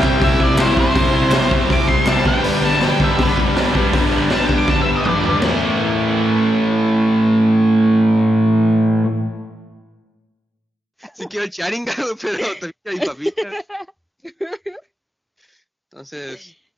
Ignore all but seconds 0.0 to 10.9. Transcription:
Already playing: C3 G5
0.00 C4 E4, kick, clap
0.04 G3
0.18 C3 G3 C4 E4, kick, open hi-hat
0.24 E5
0.40 D5, kick
0.55 C3 G3 C4, snare, clap, open hi-hat
0.60 E4 C5
0.75 G3 C4 E4 C5, kick
0.93 C3 G3 C4 E4, kick, open hi-hat
1.12 G3 C4 E4
1.30 C3 G3 C4 E4, snare, clap, open hi-hat
1.48 C4 E4, kick
1.53 G3
1.67 C3 G3 C4, kick, open hi-hat
1.71 E4 D6
1.88 C6, kick
2.05 C3 G3 C4 E4 A5, snare, clap, open hi-hat
2.23 G2 D3 G3 B3 D4, kick
2.27 G5
2.41 G2 D3 G3 B3 D4, open hi-hat
2.60 B3 D4
2.64 G3 A5
2.73 snare
2.79 D3 G3 B3, snare, open hi-hat
2.83 D4 G5
2.98 G3 B3 D4, kick
3.04 E5
3.16 G2 D3 G3 B3 D4, kick, open hi-hat
3.23 B4
3.37 kick
3.54 D3 G3 B3, snare, open hi-hat
3.59 D4
3.73 B3 D4, kick
3.78 G3
3.92 G2 D3 G3 B3 D4, kick, open hi-hat
4.13 G3 B3 D4
4.30 D3 G3 B3 D4, snare, open hi-hat
4.34 A5
4.46 D4 G5, kick
4.51 G3 B3
4.58 D6
4.68 G2 D3 G3 B3 A5, kick, snare
4.72 D4
4.82 E5
4.96 D#5
5.05 D3 G3 B3 D4 D5, mid tom
5.20 D4 D5, floor tom
5.25 G3 B3
5.41 A2 E3, snare, floor tom, crash
5.45 A3

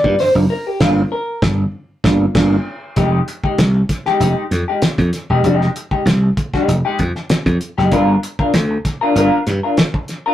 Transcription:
Already playing: D5
0.04 G2 A#3 D4 F4, kick
0.19 G2 D3 C5, snare, open hi-hat
0.35 F#1 A#3 D4 F4
0.50 A#4
0.67 G4
0.80 G1 A#3 D4 F4, kick, snare, crash
1.12 A#4
1.42 G1 G2 D3, kick, snare
2.04 G1 A#3 D4 F4, kick, snare
2.35 G1 A#3 D4 F4, kick, snare, crash
2.96 F1 G#3 D#4 G4, kick, closed hi-hat
3.28 muted clean electric guitar stroke, closed hi-hat
3.44 G#3 D#4 G4, muted slap bass stroke, kick
3.58 C2, muted clean electric guitar stroke, snare, closed hi-hat
3.75 muted clean electric guitar stroke
3.89 kick, snare, closed hi-hat
4.06 G#3 D#4 G4, snare
4.20 F1 G#3 D#4 G4, closed hi-hat
4.51 F2, muted clean electric guitar stroke, snare, closed hi-hat
4.68 G#3 D#4 G4
4.82 muted slap bass stroke, muted clean electric guitar stroke, snare, closed hi-hat
4.98 F2, muted clean electric guitar stroke, kick, closed hi-hat
5.13 snare, closed hi-hat
5.30 E1 G#3 D#4 G4
5.44 F1 G#3 D#4 G4, closed hi-hat
5.62 snare
5.76 muted clean electric guitar stroke, closed hi-hat
5.91 G#3 D#4 G4, muted slap bass stroke, kick
6.06 C2, muted clean electric guitar stroke, snare, closed hi-hat
6.23 muted clean electric guitar stroke
6.37 kick, closed hi-hat
6.54 G#3 D#4 G4, kick, snare
6.68 F1, muted clean electric guitar stroke, closed hi-hat
6.85 G#3 D#4 G4
6.99 F2, muted clean electric guitar stroke, kick, closed hi-hat
7.16 muted clean electric guitar stroke, snare
7.30 muted slap bass stroke, muted clean electric guitar stroke, snare, closed hi-hat
7.46 F2, muted clean electric guitar stroke, kick, closed hi-hat
7.61 closed hi-hat
7.78 F#1 G#3 D#4 G4, snare
7.92 G1 D4 F4 A#4, kick, closed hi-hat
8.23 muted clean electric guitar stroke, closed hi-hat
8.39 D4 F4 A#4, muted slap bass stroke, kick
8.54 D2, muted clean electric guitar stroke, snare, closed hi-hat
8.71 muted clean electric guitar stroke
8.85 kick, snare, closed hi-hat
9.01 D4 F4 A#4
9.15 G1 D4 F4 A#4, closed hi-hat
9.47 G2, muted clean electric guitar stroke, snare, closed hi-hat
9.63 D4 F4 A#4
9.77 muted clean electric guitar stroke, snare, closed hi-hat
9.94 muted clean electric guitar stroke, kick
10.08 snare, closed hi-hat
10.26 D4 F4 A#4

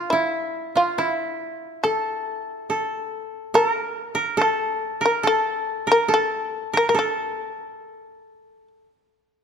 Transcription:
Already playing: F4 A4
0.10 E4
0.76 F4
0.98 E4
1.84 A4
2.68 F4 A4
3.54 A4 A#4
3.68 A#4
4.15 A#4
4.37 A4
4.41 A4
5.01 A#4
5.06 A#4
5.23 A4
5.87 A#4
5.92 A#4
6.08 A4
6.14 A4
6.73 A#4
6.89 A#4
6.95 A4
6.99 A4

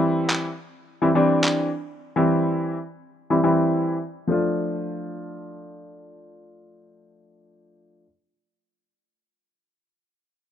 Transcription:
Already playing: E3 G3 C4 E4
0.30 clap
1.02 E3 G3 C4 E4
1.15 E3 G3 C4 D4
1.44 clap
2.16 E3 G3 C4 E4
3.30 E3 G3 C4 E4
3.43 E3 G3 C4 E4
4.27 F3 A3 D4
4.32 F4

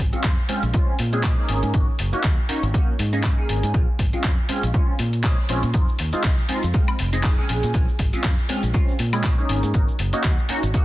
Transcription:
0.00 G#1
0.13 G#3 C4 C#4 F4, muted fingered electric bass stroke, closed hi-hat
0.23 F2, kick, clap, closed hi-hat
0.49 G#3 C4 C#4 F4, muted fingered electric bass stroke, open hi-hat
0.63 A#1, closed hi-hat
0.74 G#3 C4 C#4 F4, kick, closed hi-hat
0.88 muted fingered electric bass stroke
0.99 A#2, open hi-hat
1.12 G#3 C4 C#4 G#4, closed hi-hat
1.23 kick, clap, closed hi-hat
1.38 A#3 C#4 D#4 G#4
1.49 G#1, open hi-hat
1.63 G#2, closed hi-hat
1.74 G#1 A#3 C#4 D#4 F#4, kick, closed hi-hat
1.99 F#1, open hi-hat
2.13 A#3 C#4 D#4 F#4, muted fingered electric bass stroke, closed hi-hat
2.23 D#2, kick, clap, closed hi-hat
2.49 A#3 C#4 D#4 F#4, muted fingered electric bass stroke, open hi-hat
2.63 G#1, closed hi-hat
2.74 A#3 C#4 D#4 F#4, kick, closed hi-hat
2.99 G#2, open hi-hat
3.13 A#3 C#4 D#4 G#4, closed hi-hat
3.23 kick, clap, closed hi-hat
3.38 A#3 C#4 D#4 G#4
3.49 G#1, open hi-hat
3.63 G#2, closed hi-hat
3.74 A#1 G#3 C4 C#4 F4, kick, closed hi-hat
3.88 muted fingered electric bass stroke
3.99 G#1, kick, open hi-hat
4.13 G#3 C4 C#4 F4, muted fingered electric bass stroke, closed hi-hat
4.24 F2, kick, clap, closed hi-hat
4.49 G#3 C4 C#4 F4, muted fingered electric bass stroke, open hi-hat
4.63 A#1, closed hi-hat
4.74 G#3 C4 C#4 F4, kick, closed hi-hat
4.88 muted fingered electric bass stroke
4.99 A#2, open hi-hat
5.13 closed hi-hat
5.24 G#3 C4 C#4 G#4, kick, clap, closed hi-hat
5.49 A#1 G#3 C4 C#4 F4, open hi-hat
5.63 A#2, closed hi-hat
5.74 F2 G#3 C4 D#4 F4, kick, closed hi-hat, cabasa
5.88 cabasa
5.99 D#2, open hi-hat
6.13 G#3 C4 D#4 F4, muted fingered electric bass stroke, closed hi-hat, cabasa
6.23 C2, kick, clap, closed hi-hat, cabasa
6.38 cabasa
6.49 G#3 C4 D#4 F4, muted fingered electric bass stroke, open hi-hat
6.63 F2, closed hi-hat, cabasa
6.74 G#3 C4 D#4 F4, kick, closed hi-hat, cabasa
6.88 cabasa, high woodblock
6.99 F1, open hi-hat
7.12 G#3 C4 D#4 G#4, closed hi-hat, cabasa
7.23 kick, clap, closed hi-hat, cabasa
7.38 G#3 C4 C#4 G#4, cabasa
7.49 A#1, open hi-hat
7.63 A#2, closed hi-hat, cabasa
7.74 A#1 G#3 C4 C#4 F4, kick, closed hi-hat, cabasa
7.88 muted fingered electric bass stroke, cabasa
7.99 G#1, kick, open hi-hat
8.13 G#3 C4 C#4 F4, muted fingered electric bass stroke, closed hi-hat, cabasa
8.24 F2, kick, clap, closed hi-hat, cabasa
8.38 cabasa
8.49 G#3 C4 C#4 F4, muted fingered electric bass stroke, open hi-hat
8.63 A#1, closed hi-hat, cabasa
8.74 G#3 C4 C#4 F4, kick, closed hi-hat, cabasa
8.88 muted fingered electric bass stroke, cabasa
8.99 A#2, open hi-hat
9.13 G#3 C4 C#4 G#4, closed hi-hat, cabasa, high woodblock
9.24 kick, clap, closed hi-hat, cabasa
9.38 A#3 C#4 D#4 G#4, cabasa
9.49 G#1, open hi-hat
9.63 G#2, closed hi-hat, cabasa
9.74 G#1 A#3 C#4 D#4 F#4, kick, closed hi-hat, cabasa
9.88 cabasa
9.99 F#1, open hi-hat
10.13 A#3 C#4 D#4 F#4, closed hi-hat, cabasa
10.23 D#2, kick, clap, closed hi-hat, cabasa
10.38 cabasa
10.49 A#3 C#4 D#4 F#4, muted fingered electric bass stroke, open hi-hat
10.63 G#1, closed hi-hat, cabasa
10.74 A#3 C#4 D#4 F#4, kick, closed hi-hat, cabasa

